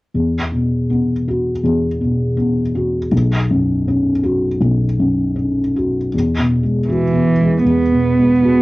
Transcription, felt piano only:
0.14 1.61 E2 soft
0.52 1.13 B2 soft
0.90 1.50 B3 soft
1.28 1.87 F#4 soft
1.64 3.07 E2 soft
2.01 2.60 B2 soft
2.37 2.96 B3 soft
2.75 3.12 F#4 soft
3.12 4.56 B1 soft
3.51 4.09 F#2 soft
3.88 4.46 C#4 soft
4.23 4.83 F#4 soft
4.60 6.09 B1 soft
4.99 5.59 F#2 soft
5.36 5.98 C#4 soft
5.76 6.14 F#4 soft
6.14 7.62 E2 soft
6.39 6.79 B2 soft
6.63 7.04 G#3 soft
6.89 7.30 F#4 soft
7.13 7.55 B3 soft
7.40 7.81 G#3 soft
7.65 8.62 E2 soft
7.92 8.32 B2 soft
8.17 8.57 G#3 soft
8.43 8.62 F#4 soft

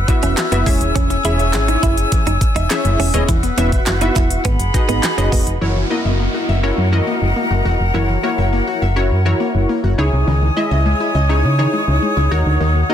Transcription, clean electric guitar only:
0.08 muted clean electric guitar stroke soft
0.23 0.35 C#4 medium
0.38 muted clean electric guitar stroke soft
0.52 0.64 B3 medium
0.67 0.79 G#3 medium
0.95 1.07 C#4 medium
1.10 muted clean electric guitar stroke soft
1.25 1.37 E4 medium
1.54 muted clean electric guitar stroke soft
1.68 1.80 D#4 medium
1.83 1.95 E4 medium
2.27 2.39 D#4 medium
2.42 muted clean electric guitar stroke soft
2.56 2.68 D#4 medium
2.71 muted clean electric guitar stroke soft
3.00 3.12 C#4 medium
3.14 3.26 B3 medium
3.29 3.41 E4 medium
3.43 muted clean electric guitar stroke soft
3.58 3.70 C#4 medium
3.87 muted clean electric guitar stroke soft
4.01 4.13 D#4 medium
4.16 4.28 E4 medium
4.45 4.57 B3 loud
4.74 muted clean electric guitar stroke soft
4.89 5.01 B3 medium
5.03 muted clean electric guitar stroke soft
5.18 5.30 C#4 medium
5.32 5.44 B3 medium

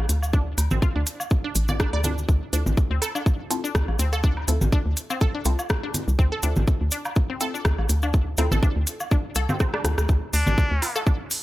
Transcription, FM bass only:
0.09 0.54 D2 loud
0.58 0.69 D2 medium
0.71 0.80 A1 loud
0.96 1.04 D2 medium
1.55 1.89 A1 loud
1.93 2.25 D2 loud
2.29 2.39 D2 loud
2.53 2.64 D2 medium
2.66 2.75 A1 loud
2.91 2.99 D2 medium
3.75 3.86 D2 medium
3.88 3.97 A1 medium
3.99 4.45 D2 loud
4.48 4.59 D2 medium
4.61 4.70 A1 loud
4.86 4.95 D2 medium
5.46 5.56 C2 medium
6.08 6.17 C2 loud
6.19 6.30 D2 loud
6.43 6.54 D2 medium
6.57 6.65 A1 loud
6.81 6.90 D2 medium
7.65 7.76 D2 medium
7.79 7.87 A1 medium
7.89 8.35 D2 loud
8.38 8.49 D2 medium
8.52 8.60 A1 loud
8.76 8.85 D2 medium
9.36 9.47 C2 medium
9.85 9.95 D2 medium
9.98 10.07 D2 medium
10.09 10.20 D2 loud
10.33 10.44 D2 medium
10.47 10.56 A1 loud
10.71 10.80 D2 medium

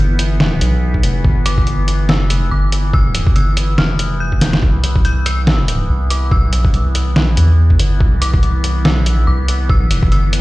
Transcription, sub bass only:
0.00 0.60 G1 loud
0.61 1.02 B1 loud
1.03 1.23 F1 loud
1.25 2.13 G1 loud
2.13 2.38 F#1 loud
2.38 2.50 F1 loud
2.51 3.34 G1 loud
3.36 3.77 G1 loud
3.78 4.61 F1 loud
4.63 5.88 C2 loud
5.89 6.48 C2 medium
6.48 6.72 B1 medium
6.74 7.18 C2 loud
7.18 7.36 B1 loud
7.37 7.78 E2 loud
7.79 7.99 G1 loud
8.01 8.89 C2 loud
8.89 9.14 B1 loud
9.14 9.26 A#1 loud
9.27 10.10 C2 loud
10.12 10.40 G1 loud

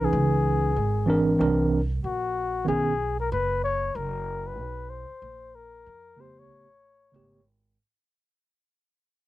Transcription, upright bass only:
0.13 0.73 C#2 medium
0.76 1.37 G#1 medium
1.41 2.01 C2 loud
2.04 2.64 A#1 medium
2.68 3.28 B1 medium
3.32 3.92 F#1 loud
3.95 4.59 F#1 medium
4.59 5.08 B1 medium
5.10 muted upright bass stroke soft
5.22 5.83 A#1 medium
5.86 6.50 F2 medium
6.50 7.11 A1 medium
7.14 7.75 G#1 medium

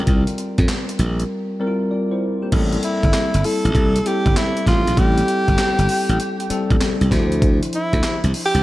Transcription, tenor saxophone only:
2.85 3.47 E4 medium
3.45 4.08 A4 loud
4.07 4.39 G4 medium
4.37 4.67 E4 medium
4.68 5.01 F4 medium
4.99 6.82 G4 loud
7.75 8.31 E4 medium
8.46 8.63 G4 loud

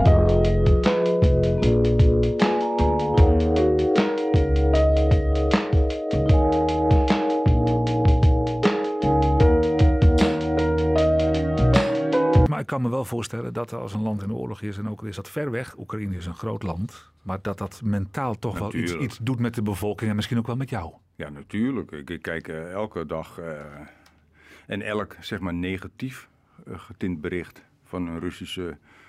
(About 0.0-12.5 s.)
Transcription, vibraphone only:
0.02 1.57 F3 medium
0.02 1.58 F4 medium
0.02 1.59 G#4 medium
0.08 1.60 B4 medium
0.08 1.60 D#5 medium
1.58 3.13 A#3 medium
1.58 3.13 F4 medium
1.58 2.38 G#4 medium
1.64 2.39 B4 medium
1.64 2.40 D5 medium
2.40 2.61 B4 medium
2.40 2.60 G#5 medium
2.62 2.99 D5 medium
2.62 2.99 A#5 medium
3.01 3.38 G#4 soft
3.01 3.19 F5 medium
3.14 6.24 D#4 medium
3.14 6.25 A#4 medium
3.18 6.26 C#5 medium
3.18 6.27 F5 medium
3.18 6.27 F#5 medium
6.26 8.96 D#4 medium
6.26 8.97 A#4 medium
6.26 8.98 C#5 medium
6.32 8.99 F5 medium
6.32 9.00 G#5 medium
9.00 9.36 D#4 medium
9.00 9.39 A#4 medium
9.00 9.40 C#5 medium
9.00 9.41 F5 soft
9.00 9.42 G#5 medium
9.37 12.08 D#4 medium
9.37 12.09 A#4 medium
9.42 12.10 C#5 medium
9.42 12.11 F5 medium
9.42 12.12 F#5 medium
12.12 12.47 D#4 soft
12.12 12.47 F#4 soft
12.12 12.47 C#5 soft
12.12 12.47 F5 soft
12.12 12.47 G#5 medium

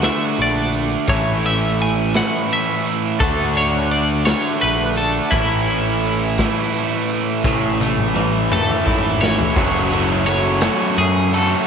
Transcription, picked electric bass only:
0.39 0.95 A#1 medium
1.08 2.20 A1 medium
3.20 4.32 D2 medium
4.63 5.19 A#1 medium
5.32 6.44 A1 medium
7.44 8.56 A1 loud
8.87 9.42 G#1 medium
9.57 10.68 F#1 medium
10.98 11.54 F#2 medium

